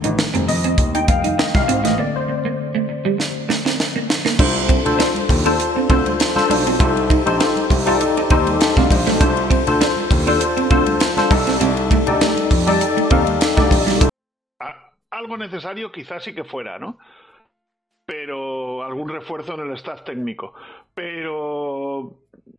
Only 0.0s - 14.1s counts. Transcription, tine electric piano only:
Already playing: D#3 G3 A3 D4
0.48 D#5
0.95 G5
1.09 F5
1.39 D#5
1.55 F5
1.85 D#5
1.98 D3 A3 C4 D5
2.16 C5
4.39 D4 F4 A4 C5
4.85 D4 F4 A4 C5
5.45 D4 F4 A4 C5
5.89 D4 F4 A4 C5
6.35 D4 F4 A4 C5
6.79 D#4 G4 A4 C5
7.26 D#4 G4 A4 C5
7.86 D#4 G4 A4 D5
8.30 D#4 G4 A4 C5
8.61 F5 A5
8.77 D5 F5
8.91 C5 D#5
9.07 A4 C5
9.20 D4 F4 A4 C5
9.67 D4 F4 A4 C5
10.27 D4 F4 A4 C5
10.70 D4 F4 A4 C5
11.17 D4 F4 A4 C5
11.30 D#4 G4 A4 D5
12.07 D#4 G4 A4 D5
12.67 D#4 G4 A4 D5
13.10 D#4 G4 A4 F5
13.56 D#4 G4 A4 D5
14.00 D4 F4 A4 C5

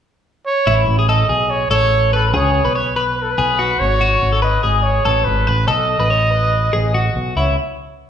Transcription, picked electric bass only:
0.67 A1
0.87 A1
1.29 B1
1.71 A1
2.33 C#2
2.65 B1
3.38 B1
3.80 G#1
4.22 G#1
4.63 G#1
5.06 A1
5.27 G#1
5.47 A1
5.68 B1
5.99 A1
6.73 A1
7.16 B1
7.36 C#2

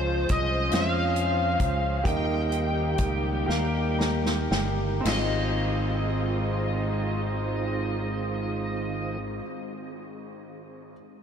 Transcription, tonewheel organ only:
Already playing: F3 C#4 G#4 C5
2.05 D#3 G3 A#3 G4
5.05 D#3 G#3 C4 F4

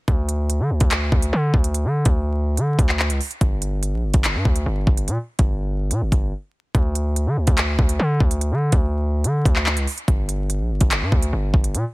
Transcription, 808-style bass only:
0.08 D2
0.60 D3
0.70 D2
0.81 D2
1.12 D2
1.33 D3
1.54 D2
1.85 D3
2.06 D2
2.58 D3
2.79 D2
3.10 C#2
3.41 G1
3.93 A#1
4.04 G1
4.14 G1
4.35 G2
4.45 D2
4.66 G1
4.87 G1
5.08 A#2
5.39 G1
5.91 A#2
6.02 G1
6.12 G1
6.75 D2
7.27 D3
7.37 D2
7.47 D2
7.79 D2
8.00 D3
8.20 D2
8.52 D3
8.72 D2
9.25 D3
9.45 D2
9.77 C#2
10.08 G1
10.60 A#1
10.70 G1
10.81 G1
11.02 G2
11.12 D2
11.33 G1
11.54 G1
11.75 A#2

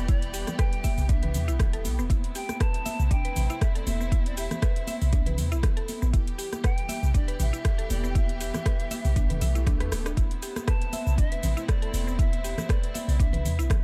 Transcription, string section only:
Already playing: E3 G3 B3 G4
2.10 A3 C4 E4
6.14 E3 G3 B3 G4
10.17 A3 C4 E4

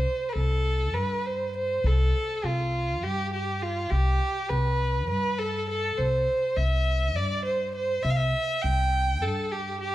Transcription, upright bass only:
0.36 C2
0.95 G2
1.84 C2
2.44 C2
3.02 G2
3.92 C2
4.50 C2
5.09 G2
5.99 C2
6.57 C2
7.17 G2
8.05 C2
8.64 C2
9.23 G2

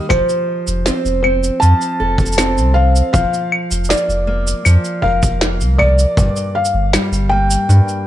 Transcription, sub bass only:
0.10 F1
0.67 F1
1.05 F1
1.62 F2
2.00 F1
2.57 C2
3.14 F1
3.71 F1
4.08 F1
4.66 F2
5.02 F1
5.60 C2
6.17 G1
6.74 G1
7.12 G1
7.69 G2

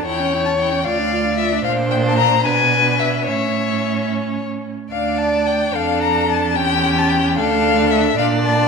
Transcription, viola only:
0.07 E4
0.20 C#4
0.34 E4
0.46 C#4
0.59 E4
0.73 C#4
0.85 F4
0.98 D4
1.12 F4
1.25 D4
1.38 F4
1.52 D4
1.66 D4
2.46 D4
3.28 C#4
4.92 D4
5.74 D4
6.55 C#4
7.36 D4
8.17 D4

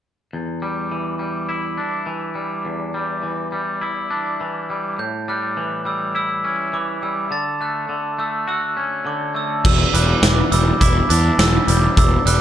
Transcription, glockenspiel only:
4.99 G6
5.29 F#6
5.87 E6
6.16 E6
6.74 D6
7.03 E6
7.32 A6
7.62 F#6
8.20 E6
8.49 E6
9.07 D6
9.36 E6
9.65 E6
9.94 F#6
10.23 D6
10.52 E6
10.81 D6
11.39 E6
11.98 E6
12.27 F#6

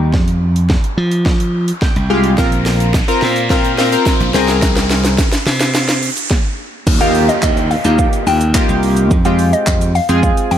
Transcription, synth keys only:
Already playing: G3 D#4 G4
1.82 G5
2.10 G#3 F4 G4 F5
2.38 C4 F4 A#4
3.08 C4 F4 A#4
3.50 C4 F4 A#4
3.78 C4 F4 A#4
3.92 C4 F4 A#4
4.34 C4 G#4 A#4
7.00 A#3 D#4 F4 G4
7.85 A#3 D#4 F4 G4
8.55 A#3 D#4 F4 G4
9.25 G#3 C4 F4 G4
10.09 G#3 C4 F4 G#4

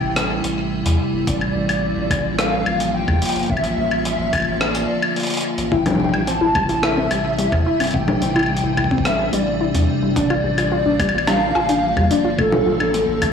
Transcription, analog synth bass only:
Already playing: A1
0.44 A1
0.86 E2
1.13 G1
1.27 A1
1.55 A1
1.97 A1
2.66 A1
3.08 E2
3.36 G1
3.50 A1
3.77 A1
4.19 A1
5.58 A1
5.72 A1
6.00 A1
6.41 A1
7.11 A1
7.52 E2
7.80 G1
7.94 A1
8.22 A1
8.64 A1
9.33 A1
9.75 E2
10.02 G1
10.16 A1
10.44 A1
10.86 A1
11.55 A1
11.97 E2
12.25 G1
12.38 A1
12.66 A1
13.08 A1

